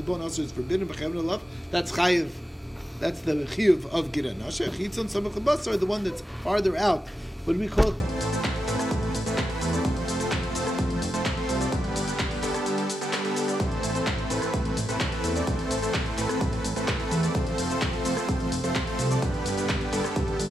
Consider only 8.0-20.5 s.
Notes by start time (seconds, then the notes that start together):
Already playing: A1 E3 A3 C4 A4 C5
8.09 closed hi-hat
8.21 A1, open hi-hat, shaker
8.32 E3 A3 C4 A4 C5, closed hi-hat, shaker
8.44 A1, kick, clap, closed hi-hat, shaker
8.56 closed hi-hat
8.68 A1 E3 A3 C4 A4 B4, clap, open hi-hat, shaker
8.79 cross-stick, closed hi-hat, shaker
8.91 A2, kick, closed hi-hat, shaker
9.03 closed hi-hat
9.14 A1, open hi-hat, shaker
9.26 A1 E3 A3 C4 A4 B4, closed hi-hat, shaker
9.38 A2, kick, cross-stick, clap, closed hi-hat, shaker
9.50 E3 A3 C4 A4 B4, closed hi-hat
9.61 E2, open hi-hat, shaker
9.73 E3 A3 C4 A4 D5, closed hi-hat, shaker
9.85 F1 F3 C4 C5, kick, closed hi-hat, shaker
9.97 closed hi-hat
10.08 F1, open hi-hat, shaker
10.20 F3 A3 C4 A4 C5, closed hi-hat, shaker
10.32 F1, kick, clap, closed hi-hat, shaker
10.43 closed hi-hat
10.55 F1 F3 A3 C4 A4 C5, open hi-hat, shaker
10.67 cross-stick, closed hi-hat, shaker
10.79 F2, kick, closed hi-hat, shaker
10.90 closed hi-hat
11.02 F1, open hi-hat, shaker
11.14 F1 F3 A3 C4 A4 C5, closed hi-hat, shaker
11.25 F2, kick, clap, closed hi-hat, shaker
11.37 F3 A3 C4 A4 C5, closed hi-hat
11.49 C2, open hi-hat, shaker
11.61 F3 A3 C4 A4 D5, closed hi-hat, shaker
11.72 G1 D3 G3 B3 G4 B4, kick, closed hi-hat, shaker
11.84 closed hi-hat
11.96 G1, open hi-hat, shaker
12.08 D3 G3 B3 G4 B4, closed hi-hat, shaker
12.19 G1, kick, clap, closed hi-hat, shaker
12.31 open hi-hat
12.43 G1 D3 G3 B3 G4 A4, clap, open hi-hat, shaker
12.54 cross-stick, closed hi-hat, shaker
12.66 closed hi-hat, shaker
12.78 closed hi-hat
12.90 open hi-hat, shaker
13.01 D3 G3 B3 G4 A4, closed hi-hat, shaker
13.13 cross-stick, clap, closed hi-hat, shaker
13.25 D3 G3 B3 G4 A4, closed hi-hat
13.36 open hi-hat, shaker
13.48 D3 G3 B3 G4 D5, closed hi-hat, shaker
13.60 A1 E3 A3 C4 A4 C5, kick, closed hi-hat, shaker
13.72 closed hi-hat
13.83 A1, open hi-hat, shaker
13.95 E3 A3 C4 A4 C5, closed hi-hat, shaker
14.07 A1, kick, clap, closed hi-hat, shaker
14.18 closed hi-hat
14.30 A1 E3 A3 C4 A4 B4, open hi-hat, shaker
14.42 cross-stick, closed hi-hat, shaker
14.54 A2, kick, closed hi-hat, shaker
14.65 closed hi-hat
14.77 A1, open hi-hat, shaker
14.89 A1 E3 A3 C4 A4 B4, closed hi-hat, shaker
15.00 A2, kick, clap, closed hi-hat, shaker
15.12 E3 A3 C4 A4 B4, closed hi-hat
15.24 E2, open hi-hat, shaker
15.36 E3 A3 C4 A4 D5, closed hi-hat, shaker
15.47 A1 A3 C4 A4, kick, closed hi-hat, shaker
15.59 closed hi-hat
15.71 A1, open hi-hat, shaker
15.82 E3 A3 C4 A4 C5, closed hi-hat, shaker
15.94 A1, kick, clap, closed hi-hat, shaker
16.06 closed hi-hat
16.18 A1 E3 A3 C4 A4 B4, clap, open hi-hat, shaker
16.29 cross-stick, closed hi-hat, shaker
16.41 A2, kick, closed hi-hat, shaker
16.53 closed hi-hat
16.64 A1, open hi-hat, shaker
16.76 A1 E3 A3 C4 A4 B4, closed hi-hat, shaker
16.88 A2, kick, cross-stick, clap, closed hi-hat, shaker
17.00 E3 A3 C4 A4 B4, closed hi-hat
17.11 E2, open hi-hat, shaker
17.23 E3 A3 C4 A4 D5, closed hi-hat, shaker
17.35 F1 F3 A3 C4 A4 C5, kick, closed hi-hat, shaker
17.47 closed hi-hat
17.58 F1, open hi-hat, shaker
17.70 F3 A3 C4 A4 C5, closed hi-hat, shaker
17.82 F1, kick, clap, closed hi-hat, shaker
17.93 closed hi-hat
18.05 F1 F3 A3 C4 A4 C5, open hi-hat, shaker
18.17 cross-stick, closed hi-hat, shaker
18.28 F2, kick, closed hi-hat, shaker
18.40 closed hi-hat
18.52 F1, open hi-hat, shaker
18.64 F1 F3 A3 C4 A4 C5, closed hi-hat, shaker
18.75 F2, kick, clap, closed hi-hat, shaker
18.87 F3 A3 C4 A4 C5, closed hi-hat
18.99 C2, open hi-hat, shaker
19.11 F3 A3 C4 A4 D5, closed hi-hat, shaker
19.22 G1 D3 G3 B3 G4 B4, kick, closed hi-hat, shaker
19.34 closed hi-hat
19.46 G1, open hi-hat, shaker
19.57 D3 G3 B3 G4 B4, closed hi-hat, shaker
19.69 G1, kick, clap, closed hi-hat, shaker
19.81 closed hi-hat
19.93 G1 D3 G3 B3 G4 A4, clap, open hi-hat, shaker
20.04 cross-stick, closed hi-hat, shaker
20.16 G2, kick, closed hi-hat, shaker
20.28 closed hi-hat
20.39 G1, open hi-hat, shaker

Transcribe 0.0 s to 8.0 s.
bone also is forbidden, B'chevna love, that's Chayiv. That's the Chiyuv of Gida. Noshe, Chitzon, Samach, Lebasar, the one that's farther out. What do we call it?